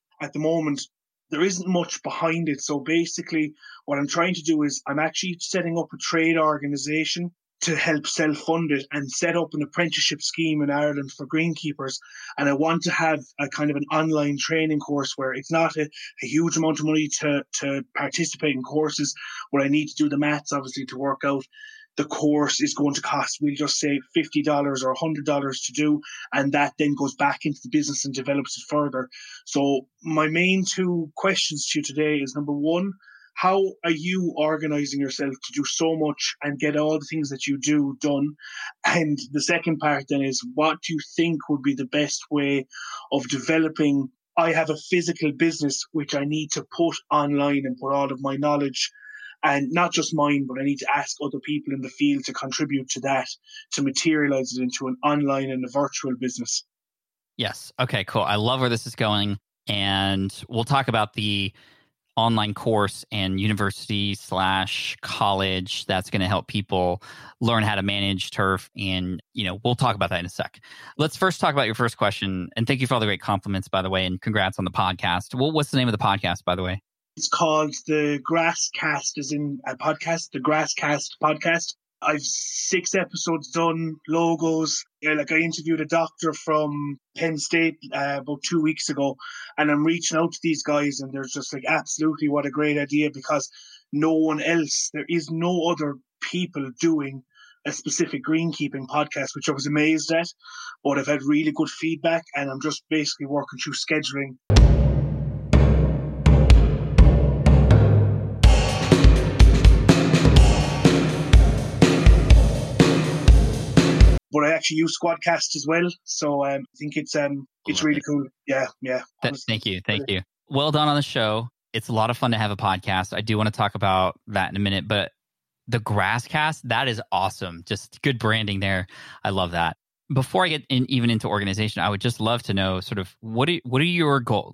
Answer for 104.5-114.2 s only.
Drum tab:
CC |----------------|----------------|x---------------|x---------------|
HH |----------------|----------------|--x-x-x-x-x-x---|--o-o-o-o-o-o-o-|
SD |----------------|----------------|---oo----o--o-o-|----o-------o---|
T2 |----------------|----------o-----|----------------|----------------|
FT |o-------o-----o-|----o---o-------|---------------o|----------------|
BD |o---------------|o---o-----------|o----o--o-o-----|o-------o-----o-|

CC |----------------|
HH |o-o-o-o-o-o-o-o-|
SD |----o-------o---|
T2 |----------------|
FT |----------------|
BD |o-------o-----o-|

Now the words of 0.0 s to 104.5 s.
at the moment, there isn't much behind it. So basically, what I'm trying to do is I'm actually setting up a trade organization to help self fund it and set up an apprenticeship scheme in Ireland for greenkeepers. And I want to have a kind of an online training course where it's not a, a, huge amount of money to, to participate in courses where I need to do the maths, obviously, to work out the course is going to cost, we'll just say $50 or $100 to do. And that then goes back into the business and develops it further. So my main two questions to you today is number one, how are you organizing yourself to do so much and get all the things that you do done? And the second part then is what do you think would be the best way of developing? I have a physical business which I need to put online and put all of my knowledge and not just mine, but I need to ask other people in the field to contribute to that to materialize it into an online and a virtual business. Yes. Okay, cool. I love where this is going. And we'll talk about the online course and university slash college that's going to help people learn how to manage turf and you know we'll talk about that in a sec let's first talk about your first question and thank you for all the great compliments by the way and congrats on the podcast well, what's the name of the podcast by the way it's called the grasscast is in a podcast the grasscast podcast I've six episodes done, logos. Yeah, like I interviewed a doctor from Penn State uh, about two weeks ago, and I'm reaching out to these guys, and they're just like, absolutely, what a great idea because no one else, there is no other people doing a specific greenkeeping podcast, which I was amazed at. But I've had really good feedback, and I'm just basically working through scheduling.